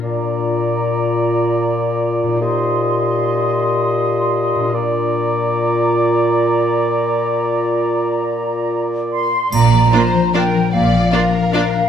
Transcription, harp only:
\new Staff \with { instrumentName = "Harp" } { \time 3/4 \key bes \major \tempo 4 = 151 <bes, d' f' bes'>2.~ | <bes, d' f' bes'>2. | <bes, ees' g' c''>2.~ | <bes, ees' g' c''>2. |
<bes, d' f' bes'>2.~ | <bes, d' f' bes'>2.~ | <bes, d' f' bes'>2.~ | <bes, d' f' bes'>2. |
bes,8 f8 d'8 f8 bes'8 f8 | bes,8 f8 d'8 f8 bes'8 f8 | }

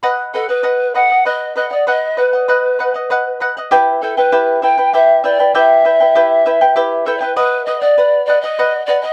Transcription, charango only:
\new Staff \with { instrumentName = "Charango" } { \time 3/4 \key b \phrygian \tempo 4 = 98 <b' dis'' fis''>8 <b' dis'' fis''>16 <dis'' fis''>16 <b' dis'' fis''>8 <b' dis'' fis''>16 <dis'' fis''>16 <b' dis'' fis''>8 <b' dis'' fis''>16 <dis'' fis''>16 | <b' dis'' fis''>8 <b' dis'' fis''>16 <dis'' fis''>16 <b' dis'' fis''>8 <b' dis'' fis''>16 <dis'' fis''>16 <b' dis'' fis''>8 <b' dis'' fis''>16 <dis'' fis''>16 | <e' g' b' e'' g''>8 <e' b' e'' g''>16 <e' b' g''>16 <e' g' b' e'' g''>8 <e' b' e'' g''>16 <e' b' g''>16 <e' g' b' e'' g''>8 <e' b' e'' g''>16 <e' b' g''>16 | <e' g' b' e'' g''>8 <e' b' e'' g''>16 <e' b' g''>16 <e' g' b' e'' g''>8 <e' b' e'' g''>16 <e' b' g''>16 <e' g' b' e'' g''>8 <e' b' e'' g''>16 <e' b' g''>16 |
<b' dis'' fis''>8 <b' dis'' fis''>16 <dis'' fis''>16 <b' fis''>8 <b' dis'' fis''>16 <dis'' fis''>16 <b' dis'' fis''>8 <b' dis'' fis''>16 <dis'' fis''>16 | }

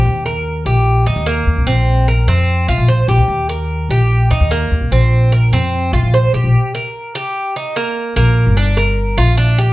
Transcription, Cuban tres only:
\new Staff \with { instrumentName = "Cuban tres" } { \time 4/4 \key bes \major \tempo 4 = 148 g'8 bes'4 g'4 ees'8 bes4 | c'4 bes'8 c'4 f'8 c''8 g'8~ | g'8 bes'4 g'4 ees'8 bes4 | c'4 bes'8 c'4 f'8 c''8 g'8~ |
g'8 bes'4 g'4 ees'8 bes4 | bes4 d'8 bes'4 f'8 d'8 g'8 | }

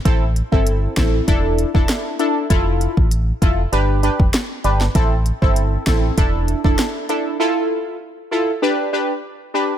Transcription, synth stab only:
\new Staff \with { instrumentName = "Synth stab" } { \time 4/4 \key a \minor \tempo 4 = 98 <c' e' a'>16 r8 <c' e' a'>8. <c' e' a'>8 <d' e' a'>8. <d' e' a'>8. <d' e' a'>8 | <e' f' a'>4 r8 <e' f' a'>16 r16 <d' g' b'>8 <d' g' b'>16 r8. <d' g' b'>16 r16 | <c' e' a'>16 r8 <c' e' a'>8. <c' e' a'>8 <d' e' a'>8. <d' e' a'>8. <d' e' a'>8 | <e' f' a'>4 r8 <e' f' a'>16 r16 <d' g' b'>8 <d' g' b'>16 r8. <d' g' b'>16 r16 | }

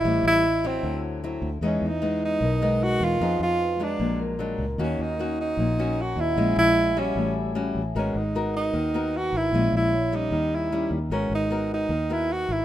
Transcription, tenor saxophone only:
\new Staff \with { instrumentName = "Tenor saxophone" } { \time 4/4 \key gis \minor \tempo 4 = 152 e'8 e'4 c'4 r4. | cis'8 dis'4 dis'4. fis'8 eis'8~ | eis'8 f'4 d'4 r4. | cis'8 dis'4 dis'4. fis'8 e'8~ |
e'8 e'4 cis'4 r4. | cis'8 dis'4 dis'4. fis'8 e'8~ | e'8 e'4 dis'4 e'4 r8 | cis'8 dis'4 dis'4 e'8 fis'8 e'8 | }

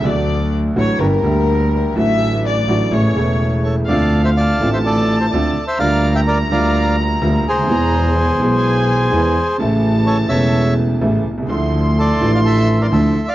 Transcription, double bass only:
\new Staff \with { instrumentName = "Double bass" } { \clef bass \time 4/4 \key d \major \tempo 4 = 126 d,4. a,,8 g,,8 d,4. | a,,4. a,,8 a,,8 e,,4. | \key d \minor d,4. a,,4. d,8 r8 | d,4. d,4. d,8 d,8 |
e,4. b,,4. e,8 r8 | a,,4. e,,4. a,,8 c,8 | d,4. a,,4. d,8 r8 | }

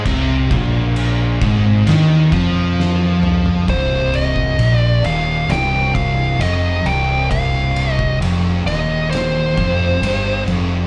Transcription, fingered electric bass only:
\new Staff \with { instrumentName = "Fingered electric bass" } { \clef bass \time 4/4 \key c \minor \tempo 4 = 66 c,8 bes,,4 aes,,8 ees,8 f,4. | c,,4 bes,,8 ees,,8 c,,4 f,,8 c,,8~ | c,,4 f,,8 ees,,4 f,,8 g,,8 f,,8 | }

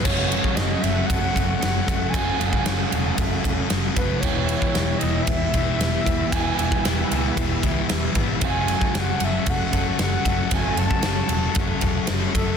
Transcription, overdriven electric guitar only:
\new Staff \with { instrumentName = "Overdriven electric guitar" } { \clef bass \time 4/4 \key fis \dorian \tempo 4 = 114 <fis, cis fis a cis' fis'>1 | <fis, cis fis a cis' fis'>1 | <e, b, e gis b gis'>1 | <e, b, e gis b gis'>1 |
<fis, cis fis a cis' fis'>1 | <fis, cis fis a cis' fis'>1 | }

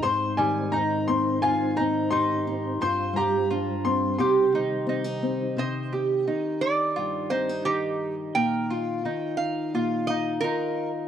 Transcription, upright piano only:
\new Staff \with { instrumentName = "Upright piano" } { \time 4/4 \key c \minor \tempo 4 = 87 c'''8 aes''8 bes''8 c'''8 aes''8 bes''8 c'''4 | c'''8 bes''4 c'''8 c'''4 r4 | r1 | r1 | }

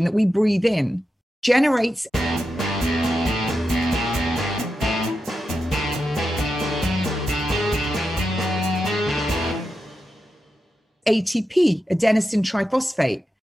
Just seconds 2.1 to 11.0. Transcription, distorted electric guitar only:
\new Staff \with { instrumentName = "Distorted electric guitar" } { \clef bass \time 4/4 \key e \mixolydian \tempo 4 = 134 e,8 e,8 g,8 e,4 a,8 e,8 e,8 | ais,8 e,8 g,8 r8 a,8 r4 e,8 | d8 d8 e8 d4 fis8 d8 d8 | gis8 d8 e8 fis4. gis8 d8 |
<e, b, e>8 r2. r8 | }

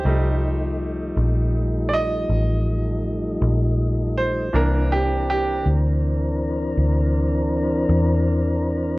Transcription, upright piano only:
<<
  \new Staff \with { instrumentName = "Upright piano" } { \time 12/8 \key f \major \tempo 4. = 53 <g' c''>4. r4 <d'' ees''>2. c''8 | bes'8 g'8 g'8 r1 r8 | }
  \new Staff \with { instrumentName = "Upright piano" } { \time 12/8 \key f \major <g a ees'>1. | <e bes d'>4. r1 r8 | }
>>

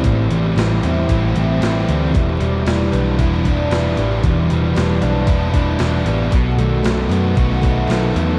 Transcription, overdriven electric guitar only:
\new Staff \with { instrumentName = "Overdriven electric guitar" } { \clef bass \time 4/4 \key e \minor \tempo 4 = 115 <a, e g c' e'>8 g8 e8 c'8 e'8 c'8 e8 g8 | e,8 g8 e8 d'8 e'8 d'8 e8 g8 | e,8 g8 e8 d'8 e'8 d'8 e8 g8 | b,8 a8 dis8 b8 fis'8 b8 dis8 a8 | }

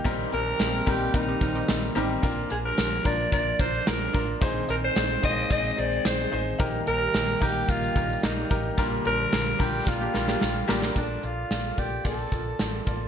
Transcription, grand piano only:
<<
  \new Staff \with { instrumentName = "Grand piano" } { \time 4/4 \key bes \mixolydian \tempo 4 = 110 <g bes c' ees' bes'>8 <g bes c' ees' bes'>8 <g bes c' ees' bes'>8 <g bes c' ees' bes'>8 <g bes c' ees' bes'>8 <g bes c' ees' bes'>8 <g bes c' ees' bes'>8 <g bes c' ees' bes'>8 | <d' f' bes'>8 <d' f' bes'>8 <d' f' bes'>8 <d' f' bes'>8 <d' f' bes'>8 <d' f' bes'>8 <d' f' bes'>8 <d' f' bes'>8 | <ees' aes' c''>8 <ees' aes' c''>8 <ees' aes' c''>8 <ees' aes' c''>8 <ees' aes' c''>8 <ees' aes' c''>8 <ees' aes' c''>8 <ees' aes' c''>8 | <ees' g' bes'>8 <ees' g' bes'>8 <ees' g' bes'>8 <ees' g' bes'>8 <ees' g' bes'>8 <ees' g' bes'>8 <ees' g' bes'>8 <ees' g' bes'>8 |
<g bes d' f' bes'>8 <g bes d' f' bes'>8 <g bes d' f' bes'>8 <g bes d' f' bes'>8 <g bes d' f' bes'>8 <g bes d' f' bes'>8 <g bes d' f' bes'>8 <g bes d' f' bes'>8 | \key bes \major <bes f' a' d''>8 <bes f' a' d''>8 <bes f' a' d''>8 <bes f' a' d''>8 <bes f' a' d''>8 <bes f' a' d''>8 <bes f' a' d''>8 <bes f' a' d''>8 | }
  \new Staff \with { instrumentName = "Grand piano" } { \clef bass \time 4/4 \key bes \mixolydian bes,4. r2 r8 | bes,4. r2 r8 | bes,4. r2 r8 | bes,4. r2 r8 |
bes,4. r2 r8 | \key bes \major bes,4. r2 r8 | }
>>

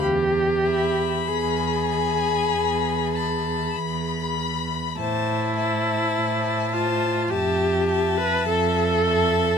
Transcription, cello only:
\new Staff \with { instrumentName = "Cello" } { \clef bass \time 4/4 \key e \phrygian \tempo 4 = 50 e,4 e,4 e,4 e,4 | a,4 a,4 f,4 f,4 | }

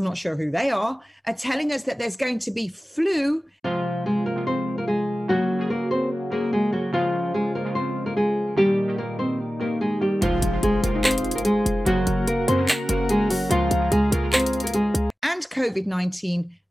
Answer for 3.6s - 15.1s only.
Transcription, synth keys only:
\new Staff \with { instrumentName = "Synth keys" } { \time 4/4 \key f \minor \tempo 4 = 146 <c aes f'>4.~ <c aes f'>16 <c aes f'>2 r16 | <des bes ges'>8. <des bes aes'>4.~ <des bes aes'>16 <des bes aes'>4 <des bes ges'>8 | <des aes f'>4.~ <des aes f'>16 <des aes f'>2 r16 | <ees bes g'>8. <ees bes g'>4.~ <ees bes g'>16 <ees bes g'>4 <ees bes g'>8 |
<c aes f'>8. <c aes f'>8. <c aes f'>16 <c aes ees'>2 r16 | <des bes ges'>4. <des bes des'>16 <des bes des'>8. <des bes ges'>4. | <des aes f'>8. <des aes f'>8. <des aes f'>16 <des aes f'>2 r16 | }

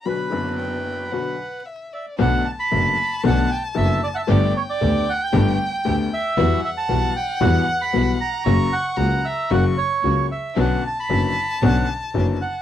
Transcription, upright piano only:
\new Staff \with { instrumentName = "Upright piano" } { \clef bass \time 4/4 \key b \minor \tempo 4 = 114 <b,, b, d fis b fis'>8 <fis,, fis, d fis b d'>4. <b,, b, d fis b fis'>8 r4. | <b,, b, d a b fis'>8 r8 <fis,, fis, d a b fis'>8 r8 <b,, b, d a b fis'>8 r8 <fis,, fis, d a b fis'>8 r8 | <g,, g, d a b g'>8 r8 <d, d a b g'>8 r8 <g,, g, d a b g'>8 r8 <d, d a b g'>8 r8 | <e, e g b fis'>8 r8 <b,, b, e g b fis'>8 r8 <e, e g b fis'>8 r8 <b,, b, e g b fis'>8 r8 |
<fis, cis fis ais fis'>8 r8 <cis, cis fis ais fis'>8 r8 <fis, cis fis ais fis'>8 r8 <cis, cis fis ais fis'>8 r8 | <b,, b, d b cis' fis'>8 r8 <fis,, fis, d b cis' fis'>8 r8 <b,, b, d b cis' fis'>8 r8 <fis,, fis, d b cis' fis'>8 r8 | }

